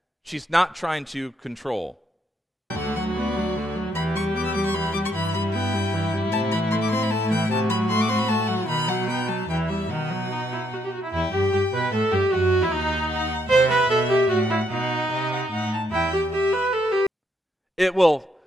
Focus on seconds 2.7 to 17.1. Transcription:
<<
  \new Staff \with { instrumentName = "Violin" } { \time 3/4 \key e \dorian \tempo 4 = 151 fis''8 fis''8 d''4. r8 | b''8 cis'''8 d'''16 e'''16 d'''16 cis'''16 b''8 d'''16 cis'''16 | b''8 b''8 g''4. r8 | \key e \minor a''8 b''8 c'''16 d'''16 c'''16 b''16 a''8 g''8 |
a''8 b''8 c'''16 d'''16 c'''16 b''16 a''8 fis''8 | b''8 fis''8 g''8 a''8 g''8 e''8 | fis''2~ fis''8 r8 | g''2 e''4 |
dis''2 fis''4 | e''2 d''4 | dis''2~ dis''8 r8 | g''4 e''4 b'4 | }
  \new Staff \with { instrumentName = "Violin" } { \time 3/4 \key e \dorian fis'2. | g'2. | e'2.~ | \key e \minor e'2. |
fis'2. | dis'2 e'4 | dis'2~ dis'8 r8 | e'8 g'8 g'8 b'8 a'8 g'8 |
fis'8. e'16 dis'4. r8 | e''2 fis''4 | fis''4 dis''8 fis''8 fis''8 a''8 | g''8 r2 r8 | }
  \new Staff \with { instrumentName = "Viola" } { \time 3/4 \key e \dorian d8 fis8 b8 fis8 d8 fis8 | e8 g8 b8 g8 e8 g8 | e8 g8 b8 g8 e8 g8 | \key e \minor c8 e8 a8 c'8 a8 e8 |
c8 fis8 a8 c'8 a8 fis8 | dis8 fis8 b8 fis8 e8 g8 | dis8 fis8 dis'8 e'8 fis'16 g'16 fis'16 e'16 | e'8 g'8 g'8 b'8 a'8 g'8 |
fis'8. e'16 dis'4. r8 | c''8 b'8 a'8 g'8 fis'8 e'8 | dis'2~ dis'8 r8 | e'8 g'8 g'8 b'8 a'8 g'8 | }
  \new Staff \with { instrumentName = "Cello" } { \clef bass \time 3/4 \key e \dorian d,2. | e,2. | g,2. | \key e \minor a,2.~ |
a,2. | b,2 e,4 | b,2~ b,8 r8 | e,8 g,8 g,8 b,8 a,8 g,8 |
fis,8. e,16 dis,4. r8 | c4 b,4 a,4 | b,4 c4 a,4 | e,4 r2 | }
>>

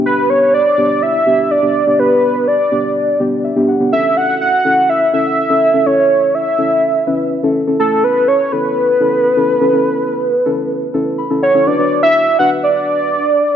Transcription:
<<
  \new Staff \with { instrumentName = "Soft synth lead" } { \time 4/4 \key a \mixolydian \tempo 4 = 124 b'8 cis''8 d''4 e''4 d''4 | b'4 d''4. r4. | e''8 fis''8 fis''4 e''8 e''4. | cis''4 e''2 r4 |
a'8 b'8 cis''8 b'2~ b'8~ | b'2. r8 cis''8 | d''8. e''8. fis''8 d''2 | }
  \new Staff \with { instrumentName = "Synth keys" } { \time 4/4 \key a \mixolydian << { r1 | r2. e''8 fis''8 | r1 | r1 |
r1 | r2. b''8 fis''8 | r1 | } \\ { <b d' g'>4 r8 <b d' g'>8. r16 <b d' g'>8 r16 <b d' g'>8 <b d' g'>16 | <b d' g'>4~ <b d' g'>16 r16 <b d' g'>8. r16 <b d' g'>8 r16 <b d' g'>8 <b d' g'>16 | <cis' e' a'>4~ <cis' e' a'>16 r16 <cis' e' a'>8. r16 <cis' e' a'>8 r16 <cis' e' a'>8 <cis' e' a'>16 | <cis' e' a'>4~ <cis' e' a'>16 r16 <cis' e' a'>8. r16 <cis' e' b'>8 r16 <cis' e' a'>8 <cis' e' a'>16 |
<cis' e' a'>4~ <cis' e' a'>16 r16 <cis' e' a'>8. r16 <cis' e' a'>8 r16 <cis' e' a'>8 <cis' e' a'>16 | <cis' e' a'>4~ <cis' e' a'>16 r16 <cis' e' a'>8. r16 <cis' e' a'>8 r16 <cis' e' a'>8 <cis' e' a'>16 | <d' fis' b'>16 <d' fis' b'>4 r16 <d' fis' b'>4. r4 | } >> }
>>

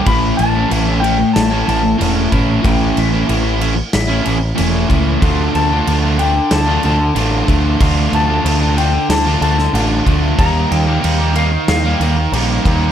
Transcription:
<<
  \new Staff \with { instrumentName = "Electric slide guitar" } { \time 4/4 \key d \phrygian \tempo 4 = 93 b''8 a''4 g''8 a''8 a''4 r8 | g''8 e''4. e''4. r8 | c'''8 a''4 g''8 a''8 a''4 r8 | c'''8 a''4 g''8 a''8 a''4 r8 |
bes''8 g''4 f''8 f''2 | }
  \new Staff \with { instrumentName = "Distorted electric guitar" } { \time 4/4 \key d \phrygian <a, e a cis' e'>8. <a cis' e'>16 <a, e a cis' e'>16 <a cis' e'>16 <e a cis' e'>8. <a cis' e'>16 <e a cis' e'>8 <a, e a cis' e'>8 <e a cis' e'>8 | <a, e a cis' e'>8. <a cis' e'>16 <a, e a cis' e'>16 <a cis' e'>16 <e a cis' e'>8. <a cis' e'>16 <e a cis' e'>8 <a, e a cis' e'>8 <e a cis' e'>8 | <d a d' f'>8. <a d' f'>16 <d a d' f'>16 <a d' f'>16 <d a d' f'>8. <a d' f'>16 <d a d' f'>8 <d a d' f'>8 <d a d' f'>8 | <d a d' f'>8. <a d' f'>16 <d a d' f'>16 <a d' f'>16 <d a d' f'>8. <a d' f'>16 <d a d' f'>8 <d a d' f'>8 <d a d' f'>8 |
<ees g bes ees'>8. <g bes ees'>16 <ees g bes ees'>16 <g bes ees'>16 <ees g bes ees'>8. <g bes ees'>16 <ees g bes ees'>8 <ees g bes ees'>8 <ees g bes ees'>8 | }
  \new Staff \with { instrumentName = "Picked electric bass" } { \clef bass \time 4/4 \key d \phrygian a,,8 a,,8 a,,4 a,,8 a,,8 e,,8 a,,8 | a,,8 a,,8 a,,4 a,,8 a,,8 e,,8 cis,8 | d,8 d,8 d,4 d,8 d,8 a,,8 d,8 | d,8 d,8 d,4 d,8 d,8 a,,8 d,8 |
ees,8 ees,8 ees,4 ees,8 ees,8 bes,,8 ees,8 | }
  \new DrumStaff \with { instrumentName = "Drums" } \drummode { \time 4/4 <cymc bd>8 cymc8 cymc8 cymc8 <cymc sn>8 cymc8 cymc8 <cymc bd>8 | <cymc bd>8 cymc8 cymc8 cymc8 <cymc sn>8 cymc8 cymc8 <cymc bd>8 | <cymc bd>8 cymc8 cymc8 cymc8 <cymc sn>8 cymc8 cymc8 <cymc bd>8 | <cymc bd>8 cymc8 cymc8 cymc8 <cymc sn>8 cymc16 sn16 cymc8 <cymc bd>8 |
<cymc bd>8 cymc8 cymc8 cymc8 <cymc sn>8 cymc8 cymc8 <cymc bd>8 | }
>>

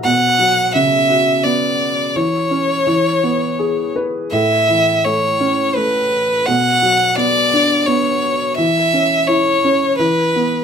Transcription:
<<
  \new Staff \with { instrumentName = "Violin" } { \time 3/4 \key b \dorian \tempo 4 = 85 fis''4 e''4 d''4 | cis''2~ cis''8 r8 | e''4 cis''4 b'4 | fis''4 d''4 cis''4 |
e''4 cis''4 b'4 | }
  \new Staff \with { instrumentName = "Felt piano" } { \time 3/4 \key b \dorian b,8 fis8 cis8 fis'8 b4 | e8 cis'8 e8 b8 gis'8 b'8 | a,8 e8 a8 cis'8 a4 | b,8 fis8 b8 d'8 b4 |
e8 cis'8 e'8 cis'8 e8 b8 | }
>>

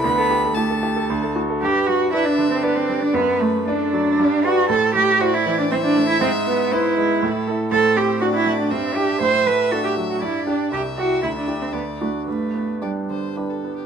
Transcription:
<<
  \new Staff \with { instrumentName = "Violin" } { \time 3/4 \key g \major \tempo 4 = 118 b''4 a''4. r8 | b'4 e''4 d''4 | b'4 a'4 g'8 b'8 | c''4 d''4 e''4~ |
e''4 c''8 b'8 a'4 | c''4 d''4 e''4~ | e''2 d''4 | e''2 d''4 |
b'4 d''8 c''8 b'16 a'8 g'16 | }
  \new Staff \with { instrumentName = "Cello" } { \time 3/4 \key g \major b4 a4. r8 | g'8 fis'8 e'16 d'8 c'16 b16 c'8 d'16 | b8 a8 d'4. fis'8 | a'8 g'8 fis'16 e'8 d'16 c'16 d'8 e'16 |
c'8 b8 e'4. r8 | a'8 g'8 fis'16 e'8 d'16 c'8 g'8 | c''8 b'8 a'16 g'8 fis'16 e'8 d'8 | g'8 fis'8 e'16 d'8 c'16 b8 a8 |
a4 g4 r4 | }
  \new Staff \with { instrumentName = "Grand piano" } { \time 3/4 \key g \major d,16 a'16 g'16 a'16 g'16 a'16 g'16 a'16 d,16 a'16 fis'16 a'16 | g,8 g8 <d' b'>8 d8 <d' b'>8 g8 | fis,8 a8 <d' d''>8 fis8 g,8 <g' d''>8 | a,8 a8 <e' c''>8 e8 <e' c''>8 a8 |
gis,8 b8 <e' b'>8 gis8 a,8 <e' a'>8 | a,8 c'8 <d' fis'>8 a8 g,8 <d' g'>8 | a,8 a8 <d' fis'>8 fis8 g,8 <d' g'>8 | c,8 <e' g'>8 d,8 <d' g'>8 d,8 <d' fis'>8 |
g,8 b8 <d' g'>8 d8 <d' g'>8 b8 | }
>>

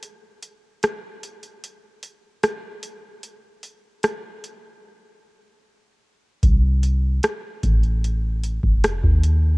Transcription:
<<
  \new Staff \with { instrumentName = "808-style bass" } { \clef bass \time 4/4 \key f \lydian \tempo 4 = 75 r1 | r1 | c,4 r8 a,,4~ a,,16 f,,8 ees,8. | }
  \new DrumStaff \with { instrumentName = "Drums" } \drummode { \time 4/4 hh8 hh8 <hh ss>8 hh16 hh16 hh8 hh8 <hh ss>8 hh8 | hh8 hh8 <hh ss>8 hh8 r4 r4 | <hh bd>8 hh8 <hh ss>8 <hh bd>16 hh16 hh8 hh16 bd16 <hh ss>16 bd16 hh8 | }
>>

